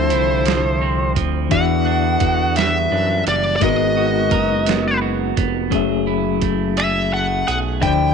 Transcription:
Already playing: analog synth bass D2, reed electric piano D3 F3 D4 C5 E5, clean electric guitar D3 C4 E4, horn section F3 E4 A4, lead electric guitar C5
0.10 analog synth bass C2, clean electric guitar E4, closed hi-hat
0.46 clean electric guitar F3, snare, closed hi-hat
0.82 clean electric guitar C4
1.16 analog synth bass D2, clean electric guitar F3, kick, closed hi-hat
1.49 analog synth bass E2, horn section D3 B3 F#4, reed electric piano E3 D4 F#4, clean electric guitar E3, lead electric guitar F#5, kick, closed hi-hat
1.53 reed electric piano E4 D5
1.61 reed electric piano E5
1.86 clean electric guitar D4
2.20 analog synth bass E2, clean electric guitar F#4, kick, closed hi-hat
2.56 clean electric guitar G3, lead electric guitar E5, snare, closed hi-hat
2.92 analog synth bass F#2, clean electric guitar D4
3.26 analog synth bass F#1, clean electric guitar G3, lead electric guitar D5, closed hi-hat
3.56 lead electric guitar D5
3.60 analog synth bass G#1, horn section D#3 B3 F#4, reed electric piano G#3 D#4 F#4 A#4, clean electric guitar G#3, lead electric guitar D#5, kick, closed hi-hat
3.66 reed electric piano B3
3.97 clean electric guitar F#4
4.31 analog synth bass F#1, clean electric guitar A#4, kick, closed hi-hat
4.66 clean electric guitar B3, snare, closed hi-hat
5.02 clean electric guitar F#4
5.37 analog synth bass F1, clean electric guitar B3, kick, closed hi-hat
5.70 analog synth bass F#1, reed electric piano F#3 C#4 G#4, clean electric guitar F#3 G#4, kick, closed hi-hat
5.74 reed electric piano A3 E5
6.07 clean electric guitar E4
6.42 clean electric guitar A3, kick, closed hi-hat
6.77 clean electric guitar G#4, lead electric guitar E5, finger snap, closed hi-hat
7.12 clean electric guitar A3, lead electric guitar F#5
7.47 analog synth bass B1, clean electric guitar G#4, lead electric guitar F#5, closed hi-hat
7.81 analog synth bass D2, reed electric piano D3 F3 D4 C5, clean electric guitar D3 E4, lead electric guitar G5, kick, closed hi-hat
7.86 reed electric piano D5

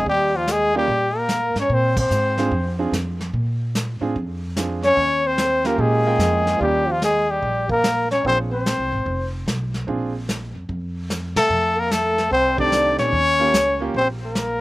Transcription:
0.06 upright bass D#2, trombone G3, trumpet G4, brush sweep, kick
0.36 trombone F3, trumpet F4
0.47 trombone G#3, snare, hi-hat pedal
0.52 trumpet G#4
0.75 trombone G3, grand piano A#3 C#4 F4 G4, trumpet G4
0.87 upright bass A#2, brush sweep, kick
1.17 trombone A#3, trumpet A#4
1.29 snare, hi-hat pedal
1.55 upright bass G#2, snare
1.60 trombone C#4, trumpet C#5
1.69 upright bass A#2, trombone C4, brush sweep, kick
1.74 trumpet C5
1.97 trombone C4, trumpet C5, kick, ride
2.11 upright bass G#2, hi-hat pedal
2.38 grand piano C4 D4 F4 G#4, snare
2.51 upright bass F2, brush sweep, kick
2.79 grand piano C4 D4 F4 G#4
2.92 upright bass F2, snare, hi-hat pedal
3.21 snare
3.33 upright bass A#2, brush sweep, kick
3.75 snare, hi-hat pedal
4.01 upright bass A2, grand piano C4 D4 F4 G#4
4.16 upright bass F2, brush sweep, kick
4.56 grand piano C4 D4 F4 G#4, snare, hi-hat pedal
4.83 trombone C#4, trumpet C#5, snare
4.97 upright bass D#2, brush sweep, kick
5.26 trombone C4, trumpet C5
5.38 snare, hi-hat pedal
5.65 grand piano A#3 C#4 F4 G4, trombone A#3, trumpet A#4, snare
5.78 upright bass A#2, trombone G#3, trumpet G#4, brush sweep, kick
6.06 grand piano A#3 C#4 F4 G5
6.18 upright bass F2, snare, hi-hat pedal
6.47 snare
6.57 upright bass D#2, trombone F3 G3, trumpet F4, kick
6.61 grand piano A#3 C#4 F4 G4, trumpet G4, brush sweep
6.88 trombone F3, trumpet F4
7.02 trombone G#3, trumpet G#4, snare, hi-hat pedal
7.30 trombone G3, trumpet G4
7.42 upright bass A#1, brush sweep, kick
7.69 trombone A#3, trumpet A#4, kick
7.84 snare, hi-hat pedal
8.11 trombone C#4, trumpet C#5, snare
8.24 upright bass A#1, grand piano C4 D4 F4 G#4, trombone C4, trumpet C5, brush sweep, kick
8.51 trombone C4, trumpet C5
8.66 snare, hi-hat pedal
8.79 upright bass C2
8.92 upright bass G#1
9.06 upright bass F1, brush sweep, kick
9.46 upright bass B1, snare, hi-hat pedal
9.74 snare
9.87 upright bass A#1, grand piano C4 D4 F4 G#4, brush sweep, kick
10.29 snare, hi-hat pedal
10.55 upright bass F2
10.69 upright bass F2, brush sweep, kick
11.10 snare, hi-hat pedal
11.36 upright bass C3, trombone A3, trumpet A4, snare, ride
11.49 upright bass F2, brush sweep
11.77 trombone A#3, trumpet A#4
11.91 trombone A3, trumpet A4, snare, hi-hat pedal
12.18 snare
12.31 upright bass C2, trombone C4, trumpet C5, brush sweep, kick
12.57 grand piano D#3 A3 C4 G4, trombone D4, trumpet D5, kick
12.72 snare, hi-hat pedal
12.99 upright bass A#2, trombone C#4, trumpet C#5, snare
13.12 upright bass D#2, brush sweep, kick
13.39 grand piano A#3 C#4 F4 G4
13.53 upright bass C#2, snare, hi-hat pedal
13.80 grand piano A#3 C#4 F4 G4
13.94 upright bass A#1, trombone C4, trumpet C5, brush sweep, kick
14.25 trombone A#3, trumpet A#4
14.35 snare, hi-hat pedal

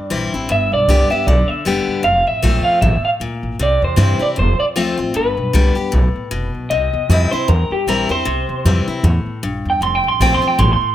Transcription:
Already playing: steel-string acoustic guitar G2, clean electric guitar D5
0.10 upright bass A#1, steel-string acoustic guitar E3 G3 C4 E4
0.34 upright bass A1, steel-string acoustic guitar C4 E4
0.49 upright bass G1, steel-string acoustic guitar G2, clean electric guitar E5
0.72 upright bass B1, clean electric guitar D5
0.88 upright bass C2, steel-string acoustic guitar D3 G3 B3 G4
1.10 steel-string acoustic guitar B3 G4, clean electric guitar E5
1.26 upright bass B1, steel-string acoustic guitar D3, clean electric guitar D5
1.48 clean electric guitar E5, muted upright bass stroke
1.65 upright bass F1, steel-string acoustic guitar D3 G3 B3 G4
1.88 upright bass G1
2.03 upright bass F1, steel-string acoustic guitar F2, clean electric guitar F5
2.27 upright bass A1, clean electric guitar E5
2.42 upright bass A#1, steel-string acoustic guitar F3 A3 C4 F4
2.64 clean electric guitar F5, muted upright bass stroke
2.81 upright bass A1, steel-string acoustic guitar A2, clean electric guitar E5
3.04 clean electric guitar F5, muted upright bass stroke
3.20 upright bass D2, steel-string acoustic guitar A#2
3.43 upright bass A1
3.59 upright bass C2, steel-string acoustic guitar C3, clean electric guitar D5
3.82 upright bass E2, clean electric guitar C5
3.96 upright bass G2, steel-string acoustic guitar E3 G3 C4 E4
4.19 steel-string acoustic guitar C4 E4, clean electric guitar D5, muted upright bass stroke
4.36 upright bass F1, steel-string acoustic guitar F2, clean electric guitar C5
4.60 clean electric guitar D5, muted upright bass stroke
4.76 upright bass D2, steel-string acoustic guitar F3 A3 C4 F4, clean electric guitar E5
4.97 upright bass A1, steel-string acoustic guitar C4 F4
5.14 upright bass G1, steel-string acoustic guitar G2, clean electric guitar B4
5.37 upright bass B1
5.53 upright bass C2, steel-string acoustic guitar D3 G3 B3 G4
5.75 steel-string acoustic guitar B3 G4, muted upright bass stroke
5.92 upright bass B1, steel-string acoustic guitar A2
6.16 muted upright bass stroke
6.31 upright bass F1, steel-string acoustic guitar B2
6.54 upright bass B1
6.70 upright bass C2, steel-string acoustic guitar C3, clean electric guitar D#5
6.93 upright bass E2
7.09 upright bass F2, steel-string acoustic guitar E3 G3 C4 E4
7.31 steel-string acoustic guitar C4 E4, clean electric guitar C5, muted upright bass stroke
7.48 upright bass E2, steel-string acoustic guitar G2, clean electric guitar A#4
7.71 clean electric guitar G4, muted upright bass stroke
7.87 upright bass A#1, steel-string acoustic guitar E3 G3 C4 E4, clean electric guitar A#4
8.09 upright bass E2, steel-string acoustic guitar C4 E4, clean electric guitar C5
8.25 upright bass C2, steel-string acoustic guitar C3
8.49 upright bass E2
8.65 upright bass F2, steel-string acoustic guitar E3 G3 C4 E4
8.88 steel-string acoustic guitar C4 E4, muted upright bass stroke
9.03 upright bass E2, steel-string acoustic guitar A2
9.26 muted upright bass stroke
9.43 upright bass A#1, steel-string acoustic guitar G2
9.65 upright bass E2
9.70 clean electric guitar G5
9.81 upright bass F1, steel-string acoustic guitar F2, clean electric guitar C6
9.95 clean electric guitar G5
10.04 upright bass A1
10.08 clean electric guitar C6
10.20 upright bass A#1, steel-string acoustic guitar F3 A3 C4 F4, clean electric guitar G5
10.35 clean electric guitar C6
10.42 steel-string acoustic guitar C4 F4, muted upright bass stroke
10.48 clean electric guitar G5
10.59 upright bass A1, steel-string acoustic guitar A2, clean electric guitar C6
10.73 clean electric guitar C6
10.81 muted upright bass stroke

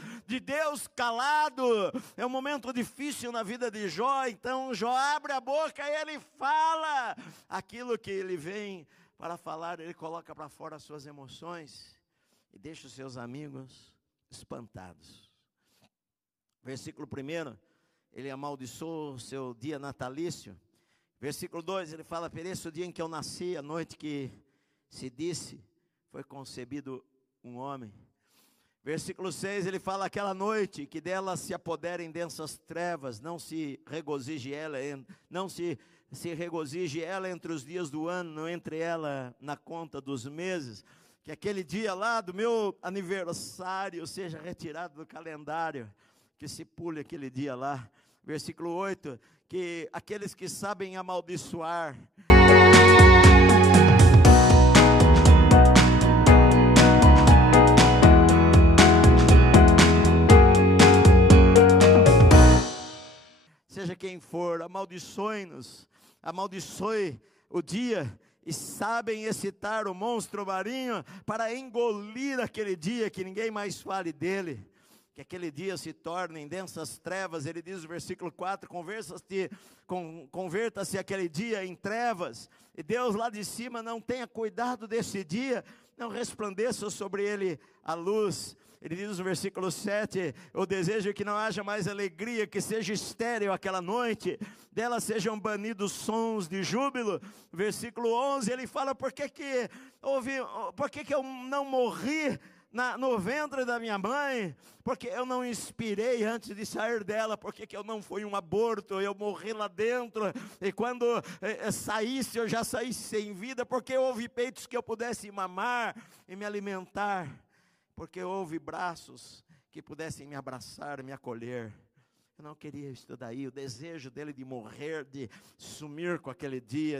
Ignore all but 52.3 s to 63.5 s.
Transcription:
Already playing: fingered electric bass F#2, steel-string acoustic guitar F#3 A#3 C#4 F#4 G#4, upright piano A#3 C#4 F#4 G#4, cello F#4, violin section A#4 A#5
52.48 upright piano A#3 C#4 F#4 G#4, steel-string acoustic guitar C#4 F#4 G#4, open hi-hat
52.73 steel-string acoustic guitar F#3 A#3 C#4 F#4 G#4, snare, open hi-hat
52.88 open hi-hat
52.98 fingered electric bass F#2, steel-string acoustic guitar C#4 G#4, kick, open hi-hat
53.24 fingered electric bass F#2, steel-string acoustic guitar A#3 C#4 F#4 G#4, violin section G#4 G#5, kick, snare, open hi-hat
53.48 steel-string acoustic guitar C#4 F#4 G#4, open hi-hat, high tom
53.64 open hi-hat
53.74 steel-string acoustic guitar F#3 A#3 C#4 F#4 G#4, open hi-hat, mid tom
53.88 mid tom
53.99 fingered electric bass A#1, steel-string acoustic guitar C#4 F#4 G#4, floor tom, open hi-hat
54.14 floor tom
54.24 fingered electric bass B1, steel-string acoustic guitar B2 D#3 F#3 B3 D#4 B4, upright piano B2 B3 D#4 F#4, kick, closed hi-hat, crash
54.49 steel-string acoustic guitar F#3 B3 D#4 B4, kick, closed hi-hat
54.74 steel-string acoustic guitar F#3 B3 D#4 B4, upright piano B3 D#4 G#4, snare, closed hi-hat
55.00 fingered electric bass D#2, steel-string acoustic guitar F#3 B3 D#4 B4, kick, closed hi-hat
55.15 snare
55.25 steel-string acoustic guitar B2 D#3 F#3 B3 D#4 B4, kick, closed hi-hat
55.50 fingered electric bass B1, steel-string acoustic guitar F#3 B3 D#4 B4, upright piano B3 D#4 F#4, kick, closed hi-hat
55.65 closed hi-hat
55.76 steel-string acoustic guitar F#3 B3 D#4 B4, snare, closed hi-hat
56.01 fingered electric bass A#1, steel-string acoustic guitar F#3 B3 D#4 B4, closed hi-hat
56.26 fingered electric bass B1, steel-string acoustic guitar B2 D#3 F#3 B3 D#4 B4, upright piano B2 B3 D#4 G#4, kick, closed hi-hat
56.51 steel-string acoustic guitar F#3 B3 D#4 B4, closed hi-hat
56.76 steel-string acoustic guitar F#3 B3 D#4 B4, upright piano B3 D#4 F#4, snare, closed hi-hat
57.02 fingered electric bass C#2, steel-string acoustic guitar F#3 B3 D#4 B4, upright piano B5, kick, closed hi-hat
57.16 snare
57.27 fingered electric bass B1, steel-string acoustic guitar B2 D#3 F#3 B3 D#4 B4, upright piano G#5, kick, closed hi-hat
57.53 steel-string acoustic guitar F#3 B3 D#4 B4, upright piano B3 D#4 G#4, closed hi-hat
57.67 closed hi-hat
57.77 steel-string acoustic guitar F#3 B3 D#4 B4, upright piano F#5, snare, closed hi-hat
58.02 fingered electric bass E2, upright piano E3 G#3 E4 F#4 D#5, steel-string acoustic guitar B3 F#4 G#4, kick, closed hi-hat
58.29 steel-string acoustic guitar E3 F#3 B3 F#4 G#4, closed hi-hat
58.53 steel-string acoustic guitar B3 F#4 G#4, kick, closed hi-hat
58.78 steel-string acoustic guitar F#3 B3 F#4 G#4, upright piano G#3 E4 F#4, snare, closed hi-hat
59.04 fingered electric bass B1, steel-string acoustic guitar B3 F#4 G#4, kick, closed hi-hat
59.18 snare
59.28 steel-string acoustic guitar E3 F#3 B3 F#4 G#4, kick, closed hi-hat
59.53 fingered electric bass E2, upright piano G#3 E4 F#4, steel-string acoustic guitar B3 F#4 G#4, kick, closed hi-hat
59.68 closed hi-hat
59.79 steel-string acoustic guitar F#3 B3 F#4 G#4, snare, closed hi-hat
60.04 fingered electric bass E2, steel-string acoustic guitar B3 F#4 G#4, closed hi-hat
60.28 fingered electric bass F#2, steel-string acoustic guitar F#3 A#3 C#4 F#4 G#4, upright piano A#3 F#4 G#4, kick, closed hi-hat
60.55 steel-string acoustic guitar C#4 F#4 G#4, closed hi-hat
60.80 upright piano A#3 F#4 G#4, steel-string acoustic guitar A#3 C#4 F#4 G#4, snare, closed hi-hat
60.94 closed hi-hat
61.05 fingered electric bass F#2, steel-string acoustic guitar C#4 F#4 G#4, kick, closed hi-hat
61.30 fingered electric bass F#2, steel-string acoustic guitar F#3 A#3 C#4 F#4 G#4, kick, closed hi-hat
61.55 upright piano A#3 F#4 A#4, steel-string acoustic guitar C#4 F#4 G#4, closed hi-hat
61.69 closed hi-hat
61.80 steel-string acoustic guitar A#3 C#4 F#4 G#4, upright piano A#4 D#5, snare, closed hi-hat
61.95 high tom
62.06 fingered electric bass A#1, steel-string acoustic guitar C#4 F#4 G#4, upright piano G#4 C#5, mid tom, open hi-hat
62.20 floor tom
62.31 upright piano B1 B3 D#4 F#4, fingered electric bass B1, steel-string acoustic guitar B2 D#3 F#3 B3 D#4 B4, kick, crash

